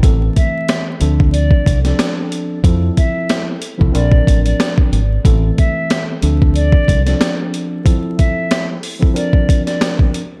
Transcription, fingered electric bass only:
X:1
M:4/4
L:1/16
Q:"Swing 16ths" 1/4=92
K:Am
V:1 name="Fingered electric bass" clef=bass
A,,,2 z4 D,,4 C,,2 z4 | F,,2 z4 z C,, _B,,,2 A,,,2 z2 ^G,,,2 | A,,,2 z4 D,,4 C,,2 z4 | z16 |]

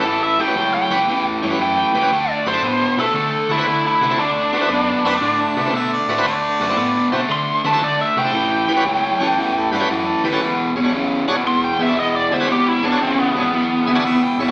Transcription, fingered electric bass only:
X:1
M:4/4
L:1/8
Q:"Swing" 1/4=116
K:Amix
V:1 name="Fingered electric bass" clef=bass
A,,,2 C,, C,, E,, G,, F,, C,, | D,, F,, A,, B,, D, D, D, =C, | D,,2 F,, F,, A,, =C, B,, A,, | D,, F,, A,, B,, D, D, D, =C, |
A,,,2 C,, C,, E,, G,, F,, D,, | E,,, ^G,,, B,,, C,, E,, E,, E,, D,, | E,,,2 ^G,,, G,,, B,,, D,, C,, G,,, |]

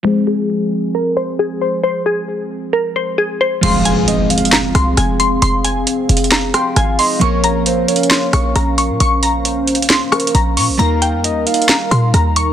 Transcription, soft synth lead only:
X:1
M:4/4
L:1/8
Q:1/4=134
K:Fm
V:1 name="Soft synth lead"
z8 | z8 | f2 e f3 z2 | z4 z g f e |
d2 c d3 z2 | z4 z B z2 | f2 e f3 z2 |]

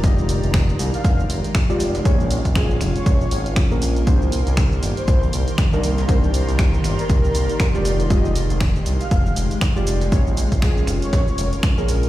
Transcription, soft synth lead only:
X:1
M:4/4
L:1/16
Q:"Swing 16ths" 1/4=119
K:Fdor
V:1 name="Soft synth lead"
z6 z f3 z6 | z4 A z2 _d4 z4 z | z6 z c3 z4 z B | z6 z B6 z3 |
z6 z f3 z6 | z4 A z2 _d4 z4 z |]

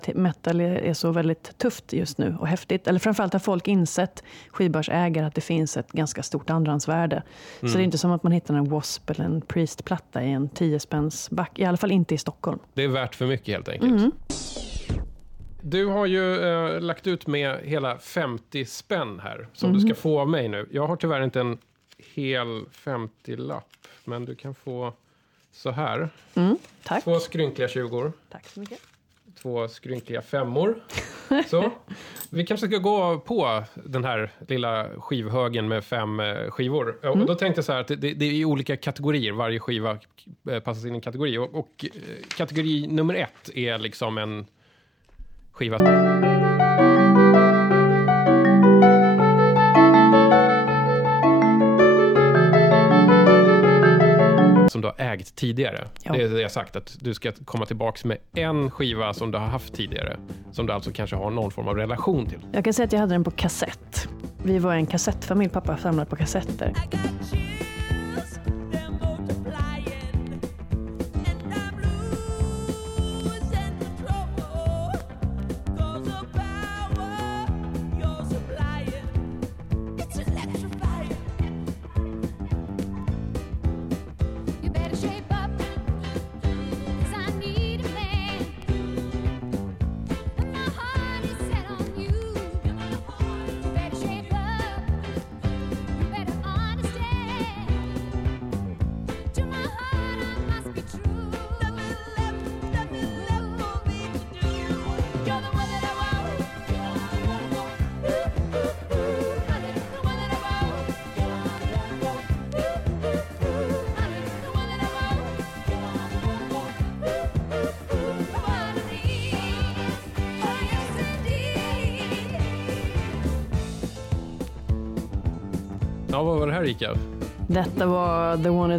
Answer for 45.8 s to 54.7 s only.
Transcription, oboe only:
X:1
M:4/4
L:1/8
Q:1/4=162
K:F#phr
V:1 name="Oboe"
G G G G G G G G | G G G G G G G z | A A A A A A A A | A A A A A A A z |
[K:Bdor] A A A A A A A A | A A A A A A A z |]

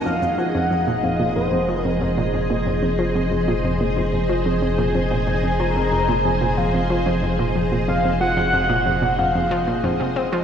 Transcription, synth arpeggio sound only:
X:1
M:4/4
L:1/16
Q:1/4=92
K:Fphr
V:1 name="Synth arpeggio sound" clef=bass
F,, F,, F, F,, F,, B,, F,, B,, F,, F,, F, F,, F,, B,, F,, B,, | F,, F,, F, F,, F,, B,, F,, B,, F,, F,, F, F,, F,, B,, F,, B,, | F,, F,, F, F,, F,, B,, F,, B,, F,, F,, F, F,, F,, B,, F,, B,, | F,, F,, F, F,, F,, B,, F,, B,, F,, F,, F, B,, F,, C, C F, |]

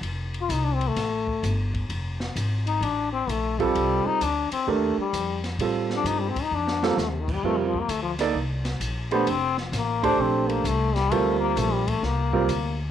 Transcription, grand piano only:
X:1
M:4/4
L:1/8
Q:"Swing" 1/4=130
K:Fmix
V:1 name="Grand piano"
z8 | z6 z [G,CFA]- | [G,CFA]2 z2 [A,DGB] z3 | [G,CFA]3 z2 [G,CFA] z2 |
[G,CFB] z2 [B,EAd] z3 [A,DGc] | z3 [A,DGc]3 z2 | [G,CFB]3 z2 [G,CFB] z2 |]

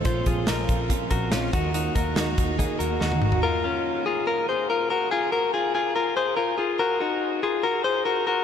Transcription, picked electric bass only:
X:1
M:4/4
L:1/16
Q:1/4=143
K:Bbm
V:1 name="Picked electric bass" clef=bass
B,,,2 B,,,2 B,,,2 B,,,3 z B,,,2 B,,,2 E,,2- | E,,2 E,,2 E,,2 E,,3 z E,,2 E,,2 A,,,2 | z16 | z16 |
z16 |]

